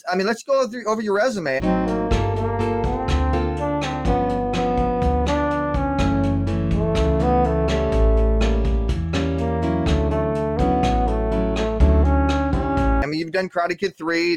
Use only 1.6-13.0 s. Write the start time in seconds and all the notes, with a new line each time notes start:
Already playing: A1 A2
1.62 F#3 C4 D#4, closed hi-hat
1.87 A#3, closed hi-hat
2.10 G1 G3 A#3 F4 A4, kick, cross-stick, closed hi-hat
2.36 A#3, closed hi-hat
2.59 A#3 F4 A4, closed hi-hat
2.84 C4, kick, closed hi-hat
3.08 D2 D3, kick, cross-stick, closed hi-hat
3.33 A#3 F4 A4, closed hi-hat
3.56 D4, closed hi-hat
3.81 C4, cross-stick, closed hi-hat
4.05 G1 G2 F3 B3 C#4, kick, closed hi-hat
4.29 closed hi-hat
4.53 F3 B3 C#4, cross-stick, closed hi-hat
4.77 kick, closed hi-hat
5.02 D2 D3, kick, closed hi-hat
5.26 F3 B3 D4, cross-stick, closed hi-hat
5.51 closed hi-hat
5.74 C#4, kick, closed hi-hat
5.99 F#1 F#2 E3 A3 C#4, kick, cross-stick, closed hi-hat
6.23 closed hi-hat
6.47 E3 A3 C#4, closed hi-hat
6.71 A3, kick, closed hi-hat
6.95 C#2 C#3, kick, cross-stick, closed hi-hat
7.20 E3 A3 B3 C#4, closed hi-hat
7.44 A3, closed hi-hat
7.68 G3 A3 C#4, cross-stick, closed hi-hat
7.92 A1 A2, kick, closed hi-hat
8.17 closed hi-hat
8.41 G3 A#3 C#4, cross-stick, closed hi-hat
8.65 kick, closed hi-hat
8.88 E2 E3, kick, closed hi-hat
9.13 G3 A#3 C#4, cross-stick, closed hi-hat
9.38 A#3, closed hi-hat
9.62 F#3 C#4 E4, closed hi-hat
9.86 D2 D3 A3, kick, cross-stick, closed hi-hat
10.11 A3, closed hi-hat
10.35 closed hi-hat
10.57 F#3 B3 C#4 E4, kick, closed hi-hat
10.83 A1 A2, kick, cross-stick, closed hi-hat
11.08 A3, closed hi-hat
11.32 F#3 C#4 E4, closed hi-hat
11.56 A3, cross-stick, closed hi-hat
11.80 D2 D3 F#3 A3 C#4 E4, kick, closed hi-hat
12.04 C#4, closed hi-hat
12.29 cross-stick, closed hi-hat
12.53 G3 C#4 E4, kick, closed hi-hat
12.77 A1 A2, kick, closed hi-hat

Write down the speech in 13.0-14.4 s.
I mean, you've done Karate Kid three.